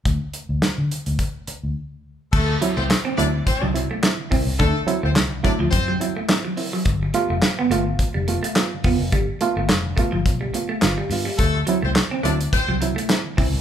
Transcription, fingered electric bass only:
X:1
M:4/4
L:1/16
Q:"Swing 16ths" 1/4=106
K:G
V:1 name="Fingered electric bass" clef=bass
D,, z2 D,, z D, z D,, z3 D,, z4 | D,,2 z C,, z2 D,,2 z C,,2 z3 C,, C,, | D,, z2 D,, C,,2 z D,, F,,2 z6 | G,,,2 z =F,,, z2 G,,,2 z F,,,2 z3 F,,, F,,, |
G,,, z2 G,,, =F,,,2 z G,,, B,,,2 z2 G,,, z G,, z | D,,2 z C,, z2 D,,2 z C,,2 z3 C,, C,, |]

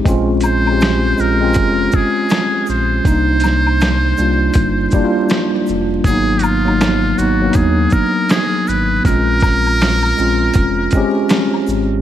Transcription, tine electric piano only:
X:1
M:4/4
L:1/16
Q:"Swing 16ths" 1/4=80
K:Bbdor
V:1 name="Tine electric piano"
[A,CDF]2 z [A,CDG]2 z [A,CDF] [A,CDF]6 z3 | [G,B,=DE]4- [G,B,DE] z [G,B,DF]3 z [G,B,D=EF]4- [G,B,DEF] z | [_G,B,_CE]2 z [G,B,CE]2 z [G,B,CE] [G,B,C=DE]6 z3 | [A,CDF]4- [A,CDF] z [A,CDF]3 z [A,CDG]4- [A,CDG] z |]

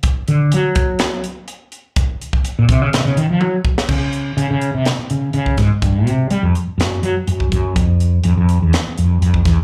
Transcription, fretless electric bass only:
X:1
M:4/4
L:1/16
Q:1/4=124
K:Bbphr
V:1 name="Fretless electric bass" clef=bass
z2 =D,2 ^F,6 z6 | z4 z B,, =C, D, C, D, E, F, G,2 z2 | [K:Db] D,4 D, D,2 C, z2 D,2 D,2 A,, z | =G,,2 C,2 =G, F,, z2 _G,,2 _G, z G,,2 G,,2 |
F,,4 F,, F,,2 _F,, z2 =F,,2 F,,2 _F,, z |]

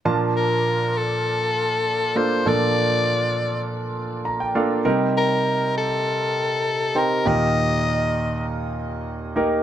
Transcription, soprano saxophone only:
X:1
M:4/4
L:1/8
Q:1/4=100
K:Bb
V:1 name="Soprano saxophone"
z B2 A4 c | d4 z4 | z B2 A4 B | e4 z4 |]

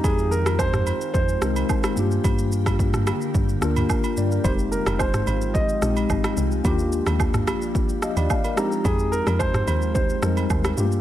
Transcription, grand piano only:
X:1
M:4/4
L:1/8
Q:1/4=109
K:Fdor
V:1 name="Grand piano"
A B c2 c3 z | z8 | c B c2 e3 z | z8 |
A B c2 c3 z |]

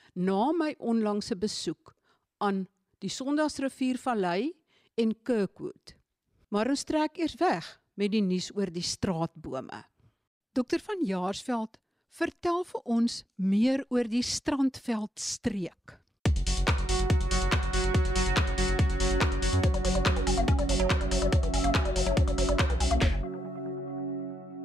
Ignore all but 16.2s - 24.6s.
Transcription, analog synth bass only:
X:1
M:4/4
L:1/16
Q:1/4=142
K:none
V:1 name="Analog synth bass" clef=bass
z ^F,,, F,,, F,,, z F,,, F,,, F,,, z F,,, F,,, F,,, z F,,, F,,, F,,, | z ^F,,, F,,, F,,, z F,,, F,,, F,,, z F,,, F,,, F,,, z F,,, F,,, ^F,, | z ^F,,, F,,, F,,, z F,,, F,,, F,,, z F,,, F,,, F,,, z F,,, F,,, F,,, | z ^F,,, F,,, F,,, z F,,, F,,, F,,, z F,,, F,,, F,,, z B,,, B,,, B,,, |
^F,,,2 z12 z2 |]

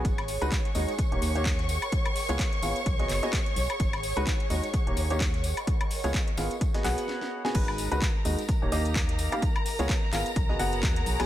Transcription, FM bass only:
X:1
M:4/4
L:1/16
Q:"Swing 16ths" 1/4=128
K:G#dor
V:1 name="FM bass" clef=bass
G,,,3 C,, z2 D,, z2 D,,, D,,4- D,, z | z3 C,, z2 G,,, z B,,,2 F,,, z3 B,,, z | G,,,3 C,, z2 D,, z2 D,,, D,,4- D,, z | z3 C,, z2 G,,, z3 B,,, z4 z |
G,,,3 C,, z2 D,, z2 D,,, D,,4- D,, z | z3 C,, z2 G,,, z B,,,2 F,,,2 D,,2 B,,, B,,, |]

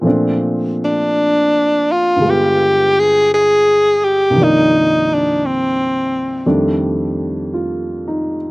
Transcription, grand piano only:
X:1
M:4/4
L:1/8
Q:"Swing" 1/4=57
K:Bb
V:1 name="Grand piano"
z8 | z6 F E |]
V:2 name="Grand piano" clef=bass
[B,,F,A,CD]4 [G,,D,_A,=B,F]4 | [C,,G,,E,F,B,d]4 [F,,E,G,A,D]4 |]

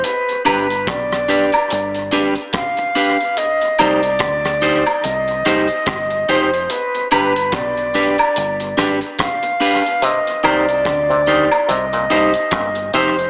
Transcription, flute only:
X:1
M:4/4
L:1/8
Q:"Swing 16ths" 1/4=72
K:Cm
V:1 name="Flute"
=B B d3 z f2 | e d3 e3 c | =B B d3 z f2 | e d3 e3 c |]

